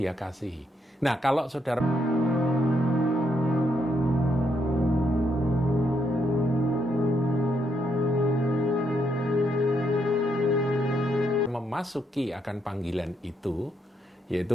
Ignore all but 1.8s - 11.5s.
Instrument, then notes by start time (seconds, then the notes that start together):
analog synth pad
Already playing: C3 F3 A#3 D#4 G4
3.63 C#2
4.86 G#4
9.08 C3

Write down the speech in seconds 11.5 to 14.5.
memasuki akan panggilan itu, yaitu